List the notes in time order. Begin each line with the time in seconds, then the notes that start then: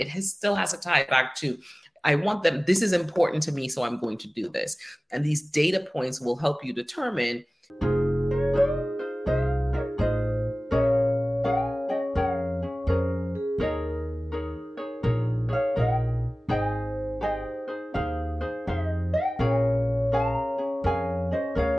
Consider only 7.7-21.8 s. Already playing: D#4 G4 G#4 C5 D#5
7.81 F1 D#4 F4 G#4 C5
8.31 A#4 C#5
8.53 D#4 F4 G#4 C5 D#5
8.99 D#4 F4 C5
9.26 C2 D#4 F4 G#4 C5 E5
9.45 F5
9.73 D#4 F4 A#4 C#5
9.98 A1 D#4 F4 G#4 C5 D#5
10.71 A#1 C#4 G#4 A#4 C#5 F5
11.44 C#4 G#4 A#4 F5 G#5
11.89 C#4 G#4 D#5 G5
12.15 F2 C#4 G#4 A#4 C#5 F5
12.62 C#4 G#4
12.87 F2 C#4 G#4 A#4 C5
13.35 G#4
13.58 D#2 D#4 G#4 A#4 C#5
13.63 A#4 D#5
14.32 D#4 G#4 A#4 C#5
14.77 D#4 G#4 C#5
15.03 A#1 D#4 G#4 A#4 C#5
15.49 D#4 G#4 C#5
15.53 C#5 F5
15.76 A#1 D#4 G#4 A#4 C#5 G5
15.81 D#5
16.49 G#1 D#4 G#4 C5 D#5 G5
16.62 G#5
17.21 D#4 G4 G#4 C5 D#5 G#5
17.34 G5
17.68 D#4 G#4 C5
17.94 D#2 D#4 G4 G#4 C5 F5
18.41 D#4 G#4 C5
18.67 F2 D#4 G4 G#4 C5 E5
18.86 D#5
19.13 D#5 G5
19.39 A#1 C#4 G#4 A#4 C#5 F5 G5
19.51 G#5
20.12 C#4 G#4 A#4 F5 A#5
20.58 C#4 G#4
20.84 F2 C#4 G#4 A#4 F5 G#5
21.31 C#4 G#4 C5 D#5
21.55 D2 C#4 G#4 A#4 C#5 F5
21.59 C#5